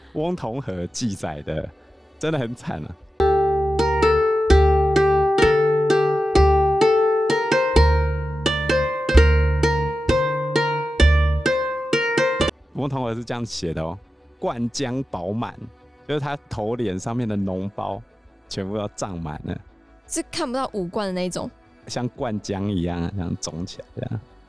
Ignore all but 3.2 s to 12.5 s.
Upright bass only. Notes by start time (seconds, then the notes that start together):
Already playing: D2
4.50 D2
5.43 D3
6.36 D2
7.76 D2
9.14 D2
10.08 D3
11.01 D2
12.40 D2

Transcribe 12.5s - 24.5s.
翁同和是这样写的哦，灌浆饱满，就是他头脸上面的脓包全部要胀满了，是看不到五官的那种，像灌浆一样，这样肿起来这样。